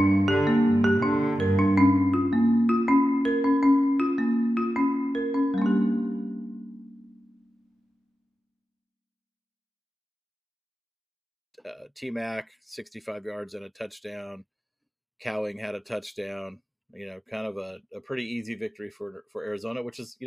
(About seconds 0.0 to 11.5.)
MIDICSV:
0, 0, Header, 1, 3, 480
1, 0, Start_track
1, 0, Key_signature, -2, "minor"
1, 0, Tempo, 373599
1, 2273, Time_signature, 5, 2, 24, 8
1, 6126, Tempo, 388098
1, 14500, End_track
2, 0, Start_track
2, 0, Title_t, "Marimba"
2, 0, Program_c, 0, 12
2, 0, Note_on_c, 0, 62, 70
2, 188, Note_off_c, 0, 62, 0
2, 361, Note_on_c, 0, 67, 64
2, 514, Note_off_c, 0, 67, 0
2, 603, Note_on_c, 0, 58, 57
2, 908, Note_off_c, 0, 58, 0
2, 1083, Note_on_c, 0, 67, 65
2, 1234, Note_off_c, 0, 67, 0
2, 1316, Note_on_c, 0, 62, 62
2, 1622, Note_off_c, 0, 62, 0
2, 1798, Note_on_c, 0, 70, 56
2, 1950, Note_off_c, 0, 70, 0
2, 2039, Note_on_c, 0, 62, 59
2, 2190, Note_off_c, 0, 62, 0
2, 2280, Note_on_c, 0, 61, 72
2, 2583, Note_off_c, 0, 61, 0
2, 2744, Note_on_c, 0, 65, 55
2, 2899, Note_off_c, 0, 65, 0
2, 2989, Note_on_c, 0, 58, 57
2, 3295, Note_off_c, 0, 58, 0
2, 3459, Note_on_c, 0, 65, 57
2, 3614, Note_off_c, 0, 65, 0
2, 3703, Note_on_c, 0, 61, 65
2, 4010, Note_off_c, 0, 61, 0
2, 4179, Note_on_c, 0, 70, 57
2, 4334, Note_off_c, 0, 70, 0
2, 4423, Note_on_c, 0, 61, 51
2, 4577, Note_off_c, 0, 61, 0
2, 4659, Note_on_c, 0, 61, 68
2, 4970, Note_off_c, 0, 61, 0
2, 5134, Note_on_c, 0, 65, 53
2, 5294, Note_off_c, 0, 65, 0
2, 5374, Note_on_c, 0, 58, 47
2, 5692, Note_off_c, 0, 58, 0
2, 5871, Note_on_c, 0, 65, 53
2, 6031, Note_off_c, 0, 65, 0
2, 6116, Note_on_c, 0, 61, 55
2, 6423, Note_off_c, 0, 61, 0
2, 6598, Note_on_c, 0, 70, 50
2, 6751, Note_off_c, 0, 70, 0
2, 6838, Note_on_c, 0, 61, 46
2, 6991, Note_off_c, 0, 61, 0
2, 7079, Note_on_c, 0, 55, 46
2, 7128, Note_on_c, 0, 58, 45
2, 7175, Note_on_c, 0, 62, 41
2, 7228, Note_on_c, 0, 67, 42
2, 12742, Note_off_c, 0, 55, 0
2, 12790, Note_off_c, 0, 58, 0
2, 12837, Note_off_c, 0, 62, 0
2, 12890, Note_off_c, 0, 67, 0
2, 14500, End_track
3, 0, Start_track
3, 0, Title_t, "Cello"
3, 0, Program_c, 1, 42
3, 0, Note_on_c, 1, 43, 73
3, 347, Note_off_c, 1, 43, 0
3, 379, Note_on_c, 1, 50, 65
3, 598, Note_off_c, 1, 50, 0
3, 850, Note_on_c, 1, 43, 58
3, 1332, Note_on_c, 1, 50, 62
3, 1352, Note_off_c, 1, 43, 0
3, 1778, Note_off_c, 1, 50, 0
3, 1808, Note_on_c, 1, 43, 75
3, 2255, Note_off_c, 1, 43, 0
3, 14500, End_track
0, 0, End_of_file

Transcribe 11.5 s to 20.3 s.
Uh, T Mac, 65 yards and a touchdown. Cowing had a touchdown. You know, kind of a, a pretty easy victory for for Arizona, which is, you